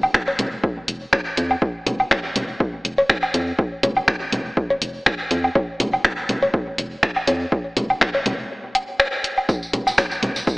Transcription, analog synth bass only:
0.39 0.57 F1 loud
0.88 1.07 F1 medium
1.37 1.56 F2 medium
1.87 2.05 F1 loud
2.36 2.54 F1 loud
2.85 3.03 F1 medium
3.34 3.52 F2 loud
3.83 4.02 F1 loud
4.32 4.51 F1 loud
4.82 5.00 F1 medium
5.31 5.49 F2 loud
5.80 5.98 F1 loud
6.29 6.48 F1 loud
6.78 6.97 F1 medium
7.27 7.46 F2 loud
7.77 7.95 F1 loud
8.26 8.44 F1 loud
9.73 9.92 F1 loud
10.23 10.41 F1 loud

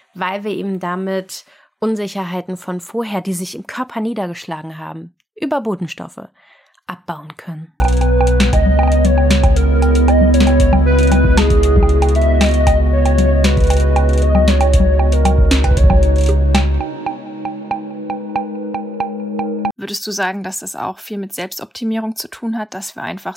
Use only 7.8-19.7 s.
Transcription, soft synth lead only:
7.80 7.98 B4 loud
8.01 8.49 B4 loud
8.53 9.06 D#5 loud
9.05 9.56 C#5 loud
9.56 10.10 A#4 loud
10.08 10.33 D#5 loud
10.34 10.58 C#5 loud
10.60 10.71 C#5 loud
10.86 11.39 B4 loud
11.37 12.14 G#4 loud
12.15 12.42 E5 loud
12.41 12.66 D#5 medium
12.67 12.78 D#5 loud
12.93 13.46 C#5 loud
13.44 14.21 B4 loud
14.22 14.49 D#5 loud
14.48 15.14 C#5 loud
15.12 15.64 A#4 medium
15.64 15.79 B4 medium
15.77 16.55 C#5 medium

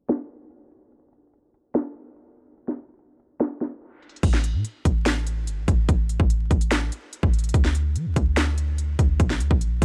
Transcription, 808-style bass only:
4.23 4.56 A1 loud
4.54 4.64 A2 loud
4.85 5.49 A1 loud
5.47 5.59 G1 loud
5.58 5.67 A1 loud
5.68 5.88 A1 loud
5.89 6.18 A1 loud
6.20 6.49 A1 loud
6.51 6.90 A1 loud
7.23 7.53 A1 loud
7.54 7.97 D2 loud
7.96 8.07 F3 loud
8.06 8.16 D2 loud
8.16 8.96 D2 loud
8.99 9.19 D2 loud
9.20 9.42 A#1 loud
9.40 9.50 D2 loud
9.51 9.81 A#1 loud

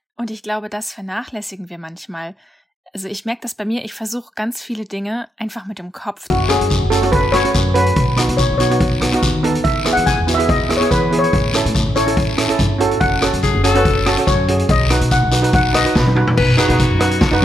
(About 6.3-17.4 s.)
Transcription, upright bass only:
6.30 6.55 F#1 medium
6.61 6.78 F#2 medium
6.82 7.42 F#1 medium
7.55 7.89 F#2 medium
7.96 8.23 B1 medium
8.29 8.46 B2 medium
8.50 9.10 B1 medium
9.23 9.57 D#2 medium
9.65 9.91 E2 medium
9.97 10.14 E3 medium
10.18 10.77 E2 medium
10.91 11.25 E3 medium
11.33 11.59 A1 medium
11.65 11.83 A2 medium
11.86 12.46 A1 medium
12.59 12.94 G1 medium
13.01 13.27 F#1 medium
13.33 13.50 F#2 medium
13.55 14.14 F#1 medium
14.27 14.62 F#2 medium
14.69 14.96 B1 medium
15.01 15.18 B2 medium
15.22 15.82 B1 medium
15.96 16.30 B2 medium
16.38 16.55 B2 medium
16.70 16.87 B2 medium
16.91 17.25 F#2 medium
17.32 17.44 F#2 medium

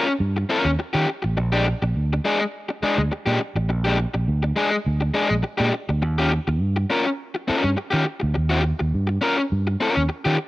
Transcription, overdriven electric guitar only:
0.00 0.12 C#4 medium
0.07 muted overdriven electric guitar stroke medium
0.37 muted overdriven electric guitar stroke soft
0.49 0.70 C#4 medium
0.49 0.66 F4 medium
0.49 0.65 A#4 medium
0.66 muted overdriven electric guitar stroke soft
0.79 muted overdriven electric guitar stroke soft
0.93 1.07 C#4 medium
0.93 1.08 F4 medium
0.93 1.08 G4 loud
1.08 muted overdriven electric guitar stroke soft
1.22 muted overdriven electric guitar stroke medium
1.37 muted overdriven electric guitar stroke soft
1.52 1.66 G#3 medium
1.52 1.66 D4 medium
1.52 1.67 G4 medium
1.67 muted overdriven electric guitar stroke soft
1.82 muted overdriven electric guitar stroke medium
2.13 muted overdriven electric guitar stroke soft
2.25 2.43 G#3 medium
2.25 2.40 D4 medium
2.25 2.40 G#4 medium
2.40 muted overdriven electric guitar stroke soft
2.69 muted overdriven electric guitar stroke medium
2.83 3.01 G#3 medium
2.83 2.98 D4 medium
2.83 2.98 G#4 medium
2.98 muted overdriven electric guitar stroke medium
3.12 muted overdriven electric guitar stroke soft
3.26 3.39 G#3 medium
3.26 3.40 D4 medium
3.26 3.40 G4 loud
3.40 muted overdriven electric guitar stroke medium
3.56 muted overdriven electric guitar stroke soft
3.69 muted overdriven electric guitar stroke soft
3.85 3.97 G#3 medium
3.85 3.97 D4 medium
3.85 3.98 G4 medium
3.98 muted overdriven electric guitar stroke soft
4.14 muted overdriven electric guitar stroke medium
4.43 muted overdriven electric guitar stroke soft
4.56 4.75 G#3 medium
4.56 4.71 D4 medium
4.56 4.71 G#4 loud
4.71 muted overdriven electric guitar stroke medium
5.01 muted overdriven electric guitar stroke soft
5.14 5.33 G#3 medium
5.14 5.29 D4 medium
5.14 5.29 G#4 medium
5.30 muted overdriven electric guitar stroke medium
5.43 muted overdriven electric guitar stroke soft
5.58 5.72 G#3 medium
5.58 5.73 D4 medium
5.58 5.73 G4 medium
5.73 muted overdriven electric guitar stroke soft
5.89 muted overdriven electric guitar stroke soft
6.02 muted overdriven electric guitar stroke soft
6.18 6.31 C#4 medium
6.18 6.31 F4 medium
6.18 6.32 G4 medium
6.32 muted overdriven electric guitar stroke soft
6.48 muted overdriven electric guitar stroke medium
6.76 muted overdriven electric guitar stroke medium
6.90 7.08 C#4 medium
6.90 7.06 F4 medium
6.90 7.06 A#4 medium
7.06 muted overdriven electric guitar stroke medium
7.35 muted overdriven electric guitar stroke medium
7.48 7.69 C#4 medium
7.48 7.63 F4 medium
7.48 7.63 A#4 medium
7.64 muted overdriven electric guitar stroke medium
7.77 muted overdriven electric guitar stroke soft
7.91 8.04 C#4 medium
7.91 8.05 F4 medium
7.91 8.05 G4 medium
8.05 muted overdriven electric guitar stroke soft
8.20 muted overdriven electric guitar stroke soft
8.34 muted overdriven electric guitar stroke soft
8.49 8.61 C#4 medium
8.49 8.62 F4 medium
8.49 8.63 G4 medium
8.62 muted overdriven electric guitar stroke soft
8.79 muted overdriven electric guitar stroke soft
9.07 muted overdriven electric guitar stroke soft
9.21 9.40 C#4 medium
9.21 9.38 F4 loud
9.21 9.37 A#4 loud
9.38 muted overdriven electric guitar stroke medium
9.67 muted overdriven electric guitar stroke medium
9.80 10.02 C#4 medium
9.80 9.95 F4 medium
9.80 9.95 A#4 medium
9.96 muted overdriven electric guitar stroke medium
10.09 muted overdriven electric guitar stroke soft
10.25 10.36 C#4 medium
10.25 10.37 F4 medium
10.25 10.37 G4 loud
10.37 muted overdriven electric guitar stroke soft

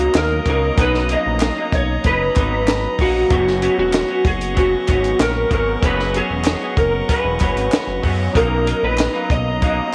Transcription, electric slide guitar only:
0.00 0.18 F#4 medium
0.18 0.49 A#4 medium
0.50 0.81 A#4 loud
0.81 1.12 B4 loud
1.13 1.75 D#5 loud
1.75 2.06 C#5 medium
2.06 3.03 B4 loud
3.01 3.75 F#4 medium
3.79 4.27 F#4 medium
4.27 4.59 G#4 medium
4.59 5.17 F#4 loud
5.22 5.52 A#4 loud
5.53 5.84 A#4 medium
5.85 6.16 B4 medium
6.17 6.78 G#4 loud
6.78 7.10 A#4 medium
7.10 8.00 B4 medium
8.37 8.84 A#4 medium
8.84 9.28 B4 medium
9.32 9.94 D#5 loud

